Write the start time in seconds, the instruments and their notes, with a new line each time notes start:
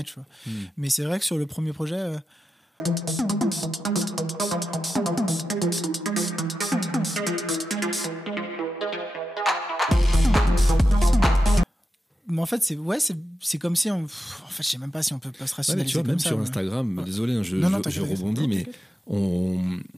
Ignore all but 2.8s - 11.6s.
2.85 synth arpeggio sound F3, closed hi-hat
2.97 closed hi-hat
3.07 synth arpeggio sound E3, open hi-hat
3.19 closed hi-hat, mid tom
3.29 synth arpeggio sound G#3, closed hi-hat
3.41 synth arpeggio sound F3, closed hi-hat, mid tom
3.52 open hi-hat
3.63 synth arpeggio sound E3, closed hi-hat
3.74 closed hi-hat
3.85 synth arpeggio sound G#3, closed hi-hat
3.96 synth arpeggio sound F3, open hi-hat
4.01 closed hi-hat
4.07 closed hi-hat
4.18 synth arpeggio sound E3, closed hi-hat
4.29 closed hi-hat
4.40 synth arpeggio sound G#3, open hi-hat
4.51 synth arpeggio sound F3, closed hi-hat
4.62 closed hi-hat
4.73 synth arpeggio sound E3, closed hi-hat
4.84 open hi-hat
4.95 synth arpeggio sound G#3, closed hi-hat, mid tom
5.06 synth arpeggio sound F3, closed hi-hat
5.18 closed hi-hat, mid tom
5.28 synth arpeggio sound E3, open hi-hat
5.40 closed hi-hat
5.50 synth arpeggio sound G#3, closed hi-hat
5.62 synth arpeggio sound F3, closed hi-hat
5.72 open hi-hat
5.78 closed hi-hat
5.84 synth arpeggio sound E3, closed hi-hat
5.94 closed hi-hat
6.06 synth arpeggio sound G#3, closed hi-hat
6.16 synth arpeggio sound F3, open hi-hat
6.28 closed hi-hat
6.38 synth arpeggio sound E3, closed hi-hat
6.50 closed hi-hat
6.60 synth arpeggio sound G#3, open hi-hat
6.72 synth arpeggio sound F3, closed hi-hat, mid tom
6.83 closed hi-hat
6.94 synth arpeggio sound E3, closed hi-hat, mid tom
7.05 open hi-hat
7.16 synth arpeggio sound G#3, closed hi-hat
7.27 synth arpeggio sound F3, closed hi-hat
7.38 closed hi-hat
7.49 synth arpeggio sound E3, open hi-hat
7.54 closed hi-hat
7.60 closed hi-hat
7.71 synth arpeggio sound G#3, closed hi-hat
7.82 synth arpeggio sound F3, closed hi-hat
7.93 open hi-hat
8.04 synth arpeggio sound E3, closed hi-hat
8.26 synth arpeggio sound G#3
8.37 synth arpeggio sound F3
8.59 synth arpeggio sound E3
8.81 synth arpeggio sound G#3
8.92 synth arpeggio sound F3
9.15 synth arpeggio sound E3
9.37 synth arpeggio sound G#3
9.47 synth arpeggio sound F3, clap
9.69 synth arpeggio sound E3
9.81 clap
9.91 synth arpeggio sound F3, kick, closed hi-hat, crash
10.03 snare, closed hi-hat
10.13 sub bass F1, synth arpeggio sound E3, closed hi-hat, open hi-hat
10.25 sub bass F1, closed hi-hat, mid tom
10.35 synth arpeggio sound G#3, kick, snare, clap, closed hi-hat
10.47 synth arpeggio sound F3, closed hi-hat, mid tom
10.57 sub bass F1, snare, closed hi-hat, open hi-hat
10.69 sub bass F1, synth arpeggio sound E3, closed hi-hat
10.80 kick, closed hi-hat, open hi-hat
10.91 synth arpeggio sound G#3, closed hi-hat
11.01 sub bass F1, synth arpeggio sound F3, closed hi-hat, open hi-hat
11.07 closed hi-hat
11.13 sub bass F1, closed hi-hat, mid tom
11.24 synth arpeggio sound E3, kick, snare, clap, closed hi-hat
11.35 closed hi-hat
11.46 sub bass F1, synth arpeggio sound G#3, snare, closed hi-hat, open hi-hat
11.57 sub bass F1, synth arpeggio sound F3, closed hi-hat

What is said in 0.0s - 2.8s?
tu vois. Hmm. Mais c'est vrai que sur le premier projet, euh,